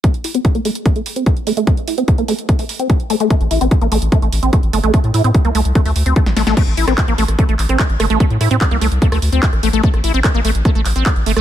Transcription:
<<
  \new Staff \with { instrumentName = "Acid bass" } { \time 4/4 \key a \phrygian \tempo 4 = 147 a16 r16 e'16 c'16 r16 bes16 a16 r16 a16 a16 r16 c'16 a16 r16 a16 a16 | a16 r16 e'16 c'16 r16 bes16 a16 r16 a16 a16 r16 c'16 a16 r16 a16 a16 | a16 r16 e'16 c'16 r16 bes16 a16 r16 a16 a16 r16 c'16 a16 r16 a16 a16 | a16 r16 e'16 c'16 r16 bes16 a16 r16 a16 a16 r16 c'16 a16 r16 a16 a16 |
a16 r16 e'16 c'16 r16 bes16 a16 r16 a16 a16 r16 c'16 a16 r16 a16 a16 | r8 e'16 c'16 r16 bes16 a16 r16 a16 a16 r16 c'16 r8 a16 a16 | a16 r16 e'16 c'16 r16 bes16 a16 r16 a16 a16 r16 c'16 a16 r16 a16 a16 | }
  \new Staff \with { instrumentName = "Analog synth bass" } { \clef bass \time 4/4 \key a \phrygian r1 | r1 | r16 a,,16 a,,16 a,,16 r16 a,,16 a,,16 a,,16 r16 a,,16 a,,16 a,,16 r16 a,,16 g,,16 a,,16 | r16 a,16 a,16 a,16 r16 c,16 c,16 c,16 r16 d,16 d,16 d,16 r16 a,,16 a,,16 a,,16 |
r16 a,,16 a,,16 a,,16 r16 a,,16 a,,16 a,,16 r16 a,,16 a,,16 a,,16 r16 a,,16 g,,16 a,,16 | r16 a,16 a,16 a,16 r16 c,16 c,16 c,16 r16 d,16 d,16 d,16 r16 a,,16 a,,16 a,,16 | r16 a,,16 a,,16 a,,16 r16 a,,16 a,,16 a,,16 r16 a,,16 a,,16 a,,16 r16 a,,16 g,,16 a,,16 | }
  \new DrumStaff \with { instrumentName = "Drums" } \drummode { \time 4/4 <hh bd>16 hh16 hho16 hh16 <hh bd>16 hh16 hho16 hh16 <hh bd>16 hh16 hho16 hh16 <hh bd>16 hh16 hho16 hh16 | <hh bd>16 hh16 hho16 hh16 <hh bd>16 hh16 hho16 hh16 <hh bd>16 hho16 hho16 hh16 <hh bd>16 hh16 hho16 hh16 | <hh bd>16 hh16 hho16 hh16 <hh bd>16 hh16 hho16 hh16 <hh bd>16 hh16 hho16 hh16 <hh bd>16 hh16 hho16 hh16 | <hh bd>16 hh16 hho16 hh16 <hh bd>16 hh16 hho16 hh16 <hh bd>16 hho16 hho16 hh16 <hh bd>16 <hh sn>16 <hho sn>16 <hh sn>16 |
<cymc hh bd ss>16 hh16 hho16 <hh ss>16 <hc hh bd>16 hh16 hho16 <hh ss>16 <hh bd>16 hh16 <hc hho>16 <hh ss>16 <hc hh bd>16 hh16 <hho ss>16 hh16 | <hh bd>16 hh16 <hho ss>16 hh16 <hc hh bd>16 hh16 <hho ss>16 hh16 <hh bd>16 <hho ss>16 hho16 hh16 <hc hh bd>16 <hh ss>16 hho16 hh16 | <hh bd>16 <hh ss>16 hho16 hh16 <hc hh bd ss>16 hh16 hho16 hh16 <hh bd ss>16 hh16 <hc hho>16 hh16 <hc hh bd ss>16 hh16 hho16 <hh ss>16 | }
>>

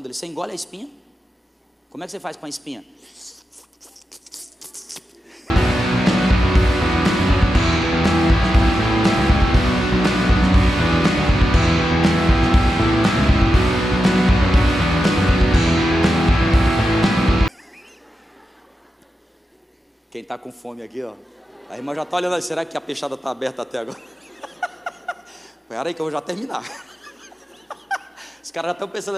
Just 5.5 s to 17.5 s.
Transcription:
<<
  \new Staff \with { instrumentName = "Distorted electric guitar" } { \time 4/4 \key e \minor \tempo 4 = 120 <b, fis b d' fis' b'>8 <b d' fis' b'>8 <b d' fis' b'>8 <b, fis b d' fis' b'>8 <b d' fis' b'>8 <b d' fis' b'>8 <b d' fis' b'>8 <b, fis b d' fis' b'>8 | <e b e' g' b'>8 <e' g' b'>8 <b e' g' b'>8 <e b e' g' b'>8 <b e' g' b'>8 <e' g' b'>8 <b e' g' b'>8 <e b e' g' b'>8 | <b, fis b d' fis' b'>8 <b d' fis' b'>8 <b d' fis' b'>8 <b, fis b d' fis' b'>8 <b d' fis' b'>8 <b d' fis' b'>8 <b d' fis' b'>8 <b, fis b d' fis' b'>8 | <e b e' g' b'>8 <e' g' b'>8 <b e' g' b'>8 <e b e' g' b'>8 <b e' g' b'>8 <e' g' b'>8 <b e' g' b'>8 <e b e' g' b'>8 |
<b, fis b d' fis' b'>8 <b d' fis' b'>8 <b d' fis' b'>8 <b, fis b d' fis' b'>8 <b d' fis' b'>8 <b d' fis' b'>8 <b d' fis' b'>8 <b, fis b d' fis' b'>8 | <e b e' g' b'>8 <e' g' b'>8 <b e' g' b'>8 <e b e' g' b'>8 <b e' g' b'>8 <e' g' b'>8 <b e' g' b'>8 <e b e' g' b'>8 | }
  \new Staff \with { instrumentName = "Distorted electric guitar" } { \time 4/4 \key e \minor <b, fis b d' fis'>8 <b d' fis'>8 <b, fis b d' fis'>8 <b d' fis'>4 <b d' fis'>8 <fis b d' fis'>4 | <e b e' g'>8 <b e' g'>8 <e b e' g'>8 <b e' g'>4 <b e' g'>8 <e b e' g'>4 | <b, fis b d' fis'>8 <b d' fis'>8 <b, fis b d' fis'>8 <b d' fis'>4 <b d' fis'>8 <fis b d' fis'>4 | <e b e' g'>8 <b e' g'>8 <e b e' g'>8 <b e' g'>4 <b e' g'>8 <e b e' g'>4 |
<b, fis b d' fis'>8 <b d' fis'>8 <b, fis b d' fis'>8 <b d' fis'>4 <b d' fis'>8 <fis b d' fis'>4 | <e b e' g'>8 <b e' g'>8 <e b e' g'>8 <b e' g'>4 <b e' g'>8 <e b e' g'>4 | }
  \new Staff \with { instrumentName = "Distorted electric guitar" } { \clef bass \time 4/4 \key e \minor <b, fis b>4 <b, fis b>8 <b, fis b>8 <b, fis b>4 <b, fis b>8 <b, fis b>8 | <e, b, e>4 <e, b, e>8 <e, b, e>8 <e, b, e>4 <e, b, e>8 <e, b, e>8 | <b, fis b>4 <b, fis b>8 <b, fis b>8 <b, fis b>4 <b, fis b>8 <b, fis b>8 | <e, b, e>4 <e, b, e>8 <e, b, e>8 <e, b, e>4 <e, b, e>8 <e, b, e>8 |
<b, fis b>4 <b, fis b>8 <b, fis b>8 <b, fis b>4 <b, fis b>8 <b, fis b>8 | <e, b, e>4 <e, b, e>8 <e, b, e>8 <e, b, e>4 <e, b, e>8 <e, b, e>8 | }
  \new Staff \with { instrumentName = "Picked electric bass" } { \clef bass \time 4/4 \key e \minor b,,8 r16 b,,4 fis,8 r16 e,8 r16 fis,8 r16 | e,8 r16 e,4 b,,8 r16 a,8 r16 cis,8 r16 | b,,8 r16 b,,4 fis,8 r16 e,8 r16 d,8 r16 | e,8 r16 e,4 b,,8 r16 a,8 r16 cis,8 r16 |
b,,8 r16 b,,4 fis,8 r16 e,8 r16 fis,8 r16 | e,8 r16 e,4 b,,8 r16 a,8 r16 b,,8 r16 | }
  \new DrumStaff \with { instrumentName = "Drums" } \drummode { \time 4/4 <hho bd>4 <hho sn>8 bd8 <hho bd>4 <hho sn>8 bd16 bd16 | <cymc bd>4 <hho sn>8 bd16 sn16 <hho bd>4 <hho sn>8 bd16 bd16 | <hho bd>4 <hho sn>8 bd16 sn16 <hho bd>4 <hho sn>8 bd16 bd16 | <cymc bd>4 <hho sn>8 bd16 sn16 <hho bd>4 <hho sn>8 bd16 bd16 |
<hho bd>4 <hho sn>8 bd8 <hho bd>4 <hho sn>8 bd16 bd16 | <cymc bd>4 <hho sn>8 bd8 <hho bd>4 <hho sn>8 bd16 bd16 | }
>>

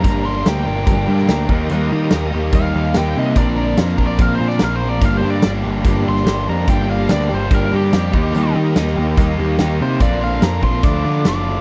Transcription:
<<
  \new Staff \with { instrumentName = "Lead electric guitar" } { \time 4/4 \key g \minor \tempo 4 = 144 bes''8 c'''8 g''2. | r2 f''4 g''8 ees''8 | d''4 \tuplet 3/2 { r4 d''8 f''8 c''8 d''8 f''8 c''8 d''8 } | \tuplet 3/2 { f''8 c''8 d''8 } r4. c'''4 bes''8 |
g''8 f''8 d''8 c''8 bes'8 g'4.~ | g'8 r2. c''8 | d''8 f''8 bes''8 c'''8 d'''4 d'''4 | }
  \new Staff \with { instrumentName = "Tonewheel organ" } { \time 4/4 \key g \minor <g' bes' d''>2.~ <g' bes' d''>8 <g' bes' ees''>8~ | <g' bes' ees''>1 | <d' bes' c''>1 | <d' g' bes'>1~ |
<d' g' bes'>2.~ <d' g' bes'>8 <ees' g' bes'>8~ | <ees' g' bes'>1 | <c' d' bes'>2 <d' f' a'>2 | }
  \new Staff \with { instrumentName = "Twelve-string acoustic guitar" } { \time 4/4 \key g \minor <g, d g bes d' bes'>4 <g bes d' bes'>8 <g bes d' bes'>8 <g, d g bes d' bes'>4 <g bes d' bes'>8 <bes ees' bes'>8 | <ees g bes ees' bes'>4 <g bes ees' bes'>8 <bes ees' bes'>8 <ees g bes ees' bes'>4 <g bes ees' bes'>4 | <bes, d f c' d' bes'>4 <f c' d' bes'>8 <f c' d' bes'>8 <bes, d f c' d' bes'>4 <f c' d' bes'>8 <f c' d' bes'>8 | <g, d g bes d' g'>4 <g bes d' g'>8 <g bes d' g'>8 <g, d g bes d' g'>4 <g bes d' g'>8 <g bes d' g'>8 |
<g, d g bes d' g'>4 <g bes d' g'>8 <g bes d' g'>8 <g, d g bes d' g'>4 <g bes d' g'>8 <bes ees' g'>8 | <ees g bes ees' g'>4 <g bes ees' g'>8 <bes ees' g'>8 <ees g bes ees' g'>4 <g bes ees' g'>8 <bes ees' g'>8 | <bes, d f c' d' bes'>4 <f c' d' bes'>8 <f c' d' bes'>8 <d f d' f' a'>4 <f d' f' a'>8 <d' f' a'>8 | }
  \new Staff \with { instrumentName = "Overdriven electric guitar" } { \time 4/4 \key g \minor <g, d g bes d' bes'>8 <g bes d' bes'>8 <g bes d' bes'>8 <g bes d' bes'>8 <g, d g bes d' bes'>8 <g bes d' bes'>8 <g bes d' bes'>8 <ees g bes ees' g'>8 | <ees g bes ees' g'>8 <bes ees' g'>8 <g bes ees' g'>8 <bes ees' g'>8 <ees g bes ees' g'>8 <bes ees' g'>8 <g bes ees' g'>4 | <bes, d f bes d' bes'>8 <f bes d' bes'>8 <f bes d' bes'>8 <f bes d' bes'>8 <bes, d f bes d' bes'>8 <f bes d' bes'>8 <f bes d' bes'>4 | <g, d g bes d' g'>8 <g bes d' g'>8 <g bes d' g'>8 <g bes d' g'>8 <g, d g bes d' g'>8 <g bes d' g'>8 <g bes d' g'>4 |
<g, d g bes d' g'>8 <g bes d' g'>8 <g bes d' g'>8 <g bes d' g'>8 <g, d g bes d' g'>8 <g bes d' g'>8 <g bes d' g'>8 <ees bes ees' g'>8 | <ees bes ees' g'>8 <bes ees' g'>8 <ees bes ees' g'>8 <bes ees' g'>8 <ees bes ees' g'>8 <bes ees' g'>8 <ees bes ees' g'>4 | <bes, d bes d' f'>8 <bes d' f'>8 <d bes d' f'>8 <bes d' f'>8 <d a d' f'>8 <a d' f'>8 <d a d' f'>4 | }
  \new Staff \with { instrumentName = "Picked electric bass" } { \clef bass \time 4/4 \key g \minor g,,4 d,8 g,,8 g,,8 g,8 d,8 ees,8 | ees,8 ees8 ees,8 ees,8 ees,8 ees,8 ees,8 c8 | bes,,4 f,8 bes,,8 bes,,8 bes,8 bes,,4 | g,,8 g,8 g,,8 g,,8 g,,8 g,,8 g,,8 f,8 |
g,,4 d,8 g,,8 g,,8 g,8 f,8 ees,8 | ees,8 ees8 ees,8 ees,8 ees,8 ees,8 ees,8 c8 | bes,,4 f,8 bes,,8 d,8 d8 fis,,4 | }
  \new DrumStaff \with { instrumentName = "Drums" } \drummode { \time 4/4 <hh bd>4 <hh sn>4 <hh bd>8. sn16 <hh sn>8 bd8 | hh4 <hh sn>4 <hh bd>4 <hh sn>4 | <hh bd>4 <hh sn>16 sn16 bd8 <hh bd>8. sn16 <hh sn>4 | <hh bd>4 <hh sn>4 <hh bd>8. sn16 <hh sn>4 |
<hh bd>4 <hh sn>16 sn8. <hh bd>4 <hh sn>8 bd8 | hh4 <hh sn>4 <hh bd>4 <hh sn>4 | <hh bd>4 <hh sn>8 bd8 <hh bd>4 <hh sn>4 | }
>>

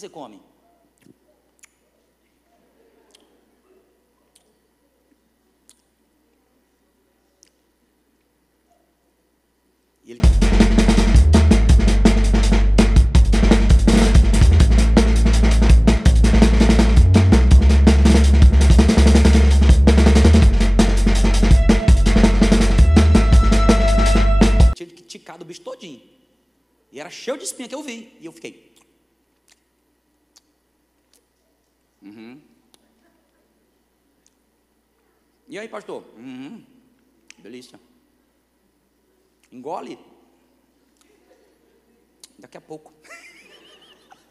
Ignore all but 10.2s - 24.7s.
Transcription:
<<
  \new Staff \with { instrumentName = "Synth texture" } { \time 4/4 \key e \major \tempo 4 = 165 r1 | r1 | r1 | r1 |
r1 | r1 | r1 | <e'' e'''>1~ |
<e'' e'''>1~ | <e'' e'''>1 | }
  \new Staff \with { instrumentName = "Sub bass" } { \clef bass \time 4/4 \key e \major fis,,8. fis,,4.~ fis,,16 dis,4 gis,,8 | g,,2.~ g,,8. r16 | g,,8. g,,2~ g,,8. e,8 | a,,2.~ a,,8. r16 |
a,,8. a,,4.~ a,,16 fis,4 b,,8 | cis,2.~ cis,8. r16 | cis,8. cis,2~ cis,8. dis,8 | fis,,2.~ fis,,8. r16 |
fis,,8. fis,,4.~ fis,,16 dis,4 gis,,8 | g,,2.~ g,,8. r16 | }
  \new DrumStaff \with { instrumentName = "Drums" } \drummode { \time 4/4 <hh bd>16 hh16 <hh sn>16 sn16 <hh sn>16 sn16 <hh sn>16 <hh sn>16 <hh sn>16 sn16 <hh bd>8 <hh sn>8 <hh sn>8 | <hh bd>16 sn16 <hh sn>8 <hh sn>16 sn16 hh16 sn16 hh16 sn8. <hh sn>8 <hh bd>8 | <hh bd>16 hh16 <hh sn>16 sn16 <hh sn>16 sn16 <hh bd>16 hh16 <hh sn>32 <hh sn>32 <hh sn>32 <hh sn>32 <hh sn>16 <hh bd>16 sn16 <hh sn>16 <hh bd>16 sn16 | <hh bd>16 sn16 <hh sn>8 <hh sn>16 sn16 hh16 sn16 hh16 sn16 hh16 sn16 <hh bd>8 <hh sn>8 |
<hh bd>16 hh16 <hh sn>16 sn16 <hh sn>16 sn16 <hh sn>16 <hh sn>16 <hh sn>16 sn16 <hh bd>8 <hh sn>8 <hh sn>8 | <hh bd>16 sn16 <hh sn>8 <hh sn>16 sn16 <hh sn>32 <hh sn>32 <hh sn>16 hh16 sn16 <hh bd>16 sn16 <hh sn>16 <hh bd>16 <hh sn>16 <hh sn>16 | <hh sn>16 <hh sn>16 <hh sn>16 <hh sn>16 <hh sn>16 sn16 hh16 sn16 <hh bd>8 <hh sn>16 <hh sn>16 <hh sn>16 <hh sn>16 <hh sn>16 <hh sn>16 | <hh bd>16 sn16 <hh sn>8 <hh sn>16 sn16 hh16 sn16 hh16 sn16 hh16 sn16 <hh bd>8 <hh sn>8 |
<hh bd>16 hh16 <hh sn>16 sn16 <hh sn>16 sn16 <hh sn>16 <hh sn>16 <hh sn>16 sn16 <hh bd>8 <hh sn>8 <hh sn>8 | <hh bd>16 sn16 <hh sn>8 <hh sn>16 sn16 hh16 sn16 hh16 sn8. <hh sn>8 <hh bd>8 | }
>>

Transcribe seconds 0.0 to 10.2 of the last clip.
você come? E ele